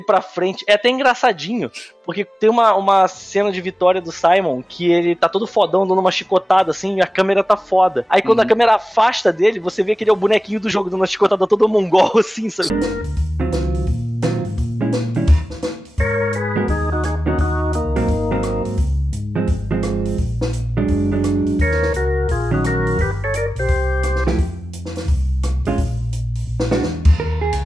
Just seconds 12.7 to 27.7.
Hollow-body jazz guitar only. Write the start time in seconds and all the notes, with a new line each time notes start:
12.70 G#3 B3 D4
13.40 D#3 F#3 C4 F4
14.23 D#3 F#3 C4 F4
14.81 G#3 C#4 E4
15.16 D#3 G3 C#4 E4
16.56 G#3 B3 F#4 A#4
17.26 D#3 A#3 C#4 F#4
17.96 F#3 A#3 C4
18.31 F#3 A#3 C4
19.36 F3 G#3 C4
19.71 F3 G#3 C4
20.77 F#3 G#3 D4
21.12 F#3 G#3 D4
22.51 D#3 F#3 C#4
24.27 F3 A3 E4 G4
25.67 G#3 C#4 F4
26.71 G#3 D4 F#4
27.20 A#4
27.41 G#4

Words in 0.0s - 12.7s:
pra frente é até engraçadinho. Porque tem uma, uma cena de vitória do Simon que ele tá todo fodão dando uma chicotada assim e a câmera tá foda. Aí quando a câmera afasta dele, você vê que ele é o bonequinho do jogo dando uma chicotada todo mongol assim, sabe?